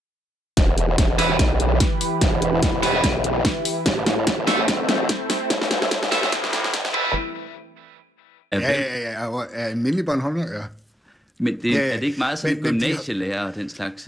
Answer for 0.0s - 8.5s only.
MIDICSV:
0, 0, Header, 1, 6, 480
1, 0, Start_track
1, 0, Key_signature, 1, "minor"
1, 0, Tempo, 410959
1, 667, Time_signature, 4, 2, 24, 8
1, 9947, End_track
2, 0, Start_track
2, 0, Title_t, "Distorted electric guitar"
2, 0, Program_c, 0, 30
2, 1385, Note_on_c, 0, 64, 72
2, 1390, Note_on_c, 0, 71, 83
2, 1394, Note_on_c, 0, 55, 67
2, 1522, Note_off_c, 0, 55, 0
2, 1522, Note_off_c, 0, 64, 0
2, 1522, Note_off_c, 0, 71, 0
2, 3304, Note_on_c, 0, 64, 83
2, 3310, Note_on_c, 0, 71, 90
2, 3314, Note_on_c, 0, 55, 79
2, 3509, Note_off_c, 0, 55, 0
2, 3510, Note_off_c, 0, 64, 0
2, 3510, Note_off_c, 0, 71, 0
2, 5223, Note_on_c, 0, 76, 94
2, 5230, Note_on_c, 0, 69, 71
2, 5235, Note_on_c, 0, 60, 70
2, 5362, Note_off_c, 0, 60, 0
2, 5362, Note_off_c, 0, 69, 0
2, 5362, Note_off_c, 0, 76, 0
2, 7144, Note_on_c, 0, 76, 96
2, 7149, Note_on_c, 0, 69, 77
2, 7154, Note_on_c, 0, 60, 80
2, 7349, Note_off_c, 0, 60, 0
2, 7350, Note_off_c, 0, 69, 0
2, 7350, Note_off_c, 0, 76, 0
2, 8103, Note_on_c, 0, 64, 79
2, 8109, Note_on_c, 0, 71, 91
2, 8114, Note_on_c, 0, 55, 70
2, 8290, Note_off_c, 0, 55, 0
2, 8290, Note_off_c, 0, 64, 0
2, 8290, Note_off_c, 0, 71, 0
2, 9947, End_track
3, 0, Start_track
3, 0, Title_t, "Analog synth pad"
3, 0, Program_c, 1, 89
3, 666, Note_on_c, 1, 52, 77
3, 666, Note_on_c, 1, 67, 71
3, 666, Note_on_c, 1, 71, 86
3, 667, Note_on_c, 1, 64, 68
3, 4468, Note_off_c, 1, 52, 0
3, 4468, Note_off_c, 1, 67, 0
3, 4468, Note_off_c, 1, 71, 0
3, 4507, Note_on_c, 1, 57, 78
3, 4507, Note_on_c, 1, 60, 72
3, 8060, Note_off_c, 1, 64, 0
3, 8071, Note_off_c, 1, 57, 0
3, 8071, Note_off_c, 1, 60, 0
3, 9947, End_track
4, 0, Start_track
4, 0, Title_t, "Detuned saw bass"
4, 0, Program_c, 2, 39
4, 7387, Note_on_c, 2, 33, 95
4, 7850, Note_off_c, 2, 33, 0
4, 9947, End_track
5, 0, Start_track
5, 0, Title_t, "Wobble bass"
5, 0, Program_c, 3, 39
5, 668, Note_on_c, 3, 28, 94
5, 1130, Note_off_c, 3, 28, 0
5, 1147, Note_on_c, 3, 28, 97
5, 1610, Note_off_c, 3, 28, 0
5, 1627, Note_on_c, 3, 35, 101
5, 2090, Note_off_c, 3, 35, 0
5, 2587, Note_on_c, 3, 28, 97
5, 3050, Note_off_c, 3, 28, 0
5, 3067, Note_on_c, 3, 28, 97
5, 3530, Note_off_c, 3, 28, 0
5, 3547, Note_on_c, 3, 35, 102
5, 4010, Note_off_c, 3, 35, 0
5, 4507, Note_on_c, 3, 33, 101
5, 4970, Note_off_c, 3, 33, 0
5, 4987, Note_on_c, 3, 33, 98
5, 5450, Note_off_c, 3, 33, 0
5, 5467, Note_on_c, 3, 28, 102
5, 5930, Note_off_c, 3, 28, 0
5, 6427, Note_on_c, 3, 33, 103
5, 6890, Note_off_c, 3, 33, 0
5, 6907, Note_on_c, 3, 33, 98
5, 7370, Note_off_c, 3, 33, 0
5, 7867, Note_on_c, 3, 31, 101
5, 8090, Note_off_c, 3, 31, 0
5, 8107, Note_on_c, 3, 28, 98
5, 8330, Note_off_c, 3, 28, 0
5, 9947, End_track
6, 0, Start_track
6, 0, Title_t, "Drums"
6, 667, Note_on_c, 9, 36, 98
6, 667, Note_on_c, 9, 38, 47
6, 667, Note_on_c, 9, 42, 77
6, 784, Note_off_c, 9, 36, 0
6, 784, Note_off_c, 9, 38, 0
6, 784, Note_off_c, 9, 42, 0
6, 907, Note_on_c, 9, 42, 51
6, 1024, Note_off_c, 9, 42, 0
6, 1147, Note_on_c, 9, 36, 95
6, 1147, Note_on_c, 9, 38, 51
6, 1147, Note_on_c, 9, 42, 81
6, 1264, Note_off_c, 9, 36, 0
6, 1264, Note_off_c, 9, 38, 0
6, 1264, Note_off_c, 9, 42, 0
6, 1387, Note_on_c, 9, 46, 67
6, 1504, Note_off_c, 9, 46, 0
6, 1627, Note_on_c, 9, 36, 99
6, 1627, Note_on_c, 9, 38, 55
6, 1627, Note_on_c, 9, 42, 83
6, 1743, Note_off_c, 9, 36, 0
6, 1743, Note_off_c, 9, 38, 0
6, 1743, Note_off_c, 9, 42, 0
6, 1867, Note_on_c, 9, 42, 56
6, 1984, Note_off_c, 9, 42, 0
6, 2106, Note_on_c, 9, 38, 55
6, 2106, Note_on_c, 9, 42, 85
6, 2107, Note_on_c, 9, 36, 99
6, 2223, Note_off_c, 9, 38, 0
6, 2223, Note_off_c, 9, 42, 0
6, 2224, Note_off_c, 9, 36, 0
6, 2346, Note_on_c, 9, 46, 93
6, 2463, Note_off_c, 9, 46, 0
6, 2586, Note_on_c, 9, 38, 58
6, 2586, Note_on_c, 9, 42, 81
6, 2587, Note_on_c, 9, 36, 99
6, 2703, Note_off_c, 9, 36, 0
6, 2703, Note_off_c, 9, 38, 0
6, 2703, Note_off_c, 9, 42, 0
6, 2826, Note_on_c, 9, 42, 56
6, 2943, Note_off_c, 9, 42, 0
6, 3066, Note_on_c, 9, 38, 61
6, 3066, Note_on_c, 9, 42, 84
6, 3067, Note_on_c, 9, 36, 100
6, 3183, Note_off_c, 9, 38, 0
6, 3183, Note_off_c, 9, 42, 0
6, 3184, Note_off_c, 9, 36, 0
6, 3307, Note_on_c, 9, 46, 65
6, 3423, Note_off_c, 9, 46, 0
6, 3547, Note_on_c, 9, 36, 98
6, 3547, Note_on_c, 9, 38, 68
6, 3547, Note_on_c, 9, 42, 85
6, 3664, Note_off_c, 9, 36, 0
6, 3664, Note_off_c, 9, 38, 0
6, 3664, Note_off_c, 9, 42, 0
6, 3787, Note_on_c, 9, 42, 58
6, 3904, Note_off_c, 9, 42, 0
6, 4027, Note_on_c, 9, 36, 97
6, 4027, Note_on_c, 9, 38, 72
6, 4027, Note_on_c, 9, 42, 86
6, 4144, Note_off_c, 9, 36, 0
6, 4144, Note_off_c, 9, 38, 0
6, 4144, Note_off_c, 9, 42, 0
6, 4267, Note_on_c, 9, 46, 95
6, 4383, Note_off_c, 9, 46, 0
6, 4507, Note_on_c, 9, 36, 98
6, 4507, Note_on_c, 9, 38, 72
6, 4507, Note_on_c, 9, 42, 78
6, 4623, Note_off_c, 9, 38, 0
6, 4623, Note_off_c, 9, 42, 0
6, 4624, Note_off_c, 9, 36, 0
6, 4747, Note_on_c, 9, 38, 73
6, 4747, Note_on_c, 9, 42, 55
6, 4864, Note_off_c, 9, 38, 0
6, 4864, Note_off_c, 9, 42, 0
6, 4987, Note_on_c, 9, 36, 101
6, 4987, Note_on_c, 9, 38, 82
6, 4987, Note_on_c, 9, 42, 85
6, 5103, Note_off_c, 9, 38, 0
6, 5103, Note_off_c, 9, 42, 0
6, 5104, Note_off_c, 9, 36, 0
6, 5227, Note_on_c, 9, 38, 82
6, 5227, Note_on_c, 9, 46, 65
6, 5343, Note_off_c, 9, 38, 0
6, 5343, Note_off_c, 9, 46, 0
6, 5467, Note_on_c, 9, 36, 100
6, 5467, Note_on_c, 9, 38, 83
6, 5467, Note_on_c, 9, 42, 84
6, 5584, Note_off_c, 9, 36, 0
6, 5584, Note_off_c, 9, 38, 0
6, 5584, Note_off_c, 9, 42, 0
6, 5707, Note_on_c, 9, 38, 87
6, 5707, Note_on_c, 9, 42, 55
6, 5824, Note_off_c, 9, 38, 0
6, 5824, Note_off_c, 9, 42, 0
6, 5947, Note_on_c, 9, 36, 98
6, 5947, Note_on_c, 9, 38, 87
6, 5947, Note_on_c, 9, 42, 83
6, 6064, Note_off_c, 9, 36, 0
6, 6064, Note_off_c, 9, 38, 0
6, 6064, Note_off_c, 9, 42, 0
6, 6187, Note_on_c, 9, 38, 90
6, 6187, Note_on_c, 9, 46, 91
6, 6304, Note_off_c, 9, 38, 0
6, 6304, Note_off_c, 9, 46, 0
6, 6427, Note_on_c, 9, 36, 100
6, 6427, Note_on_c, 9, 38, 94
6, 6427, Note_on_c, 9, 42, 76
6, 6544, Note_off_c, 9, 36, 0
6, 6544, Note_off_c, 9, 38, 0
6, 6544, Note_off_c, 9, 42, 0
6, 6559, Note_on_c, 9, 38, 83
6, 6667, Note_off_c, 9, 38, 0
6, 6667, Note_on_c, 9, 38, 97
6, 6667, Note_on_c, 9, 42, 52
6, 6784, Note_off_c, 9, 38, 0
6, 6784, Note_off_c, 9, 42, 0
6, 6799, Note_on_c, 9, 38, 89
6, 6907, Note_off_c, 9, 38, 0
6, 6907, Note_on_c, 9, 36, 99
6, 6907, Note_on_c, 9, 38, 99
6, 6907, Note_on_c, 9, 42, 80
6, 7024, Note_off_c, 9, 36, 0
6, 7024, Note_off_c, 9, 38, 0
6, 7024, Note_off_c, 9, 42, 0
6, 7039, Note_on_c, 9, 38, 91
6, 7147, Note_off_c, 9, 38, 0
6, 7147, Note_on_c, 9, 38, 104
6, 7147, Note_on_c, 9, 46, 62
6, 7264, Note_off_c, 9, 38, 0
6, 7264, Note_off_c, 9, 46, 0
6, 7278, Note_on_c, 9, 38, 91
6, 7387, Note_off_c, 9, 38, 0
6, 7387, Note_on_c, 9, 36, 103
6, 7387, Note_on_c, 9, 38, 103
6, 7387, Note_on_c, 9, 42, 81
6, 7503, Note_off_c, 9, 38, 0
6, 7503, Note_off_c, 9, 42, 0
6, 7504, Note_off_c, 9, 36, 0
6, 7519, Note_on_c, 9, 38, 92
6, 7627, Note_off_c, 9, 38, 0
6, 7627, Note_on_c, 9, 38, 107
6, 7627, Note_on_c, 9, 42, 54
6, 7744, Note_off_c, 9, 38, 0
6, 7744, Note_off_c, 9, 42, 0
6, 7759, Note_on_c, 9, 38, 90
6, 7867, Note_on_c, 9, 36, 98
6, 7868, Note_off_c, 9, 38, 0
6, 7868, Note_on_c, 9, 38, 111
6, 7868, Note_on_c, 9, 42, 80
6, 7984, Note_off_c, 9, 36, 0
6, 7984, Note_off_c, 9, 38, 0
6, 7984, Note_off_c, 9, 42, 0
6, 7998, Note_on_c, 9, 38, 97
6, 8107, Note_on_c, 9, 36, 120
6, 8115, Note_off_c, 9, 38, 0
6, 8224, Note_off_c, 9, 36, 0
6, 9947, End_track
0, 0, End_of_file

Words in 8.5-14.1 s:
Er Ja, ja, ja, ja. Og er almindelig Bornholmer, ja. Men det, Ja, er det ikke meget sådan Men- gymnasielærer og den slags...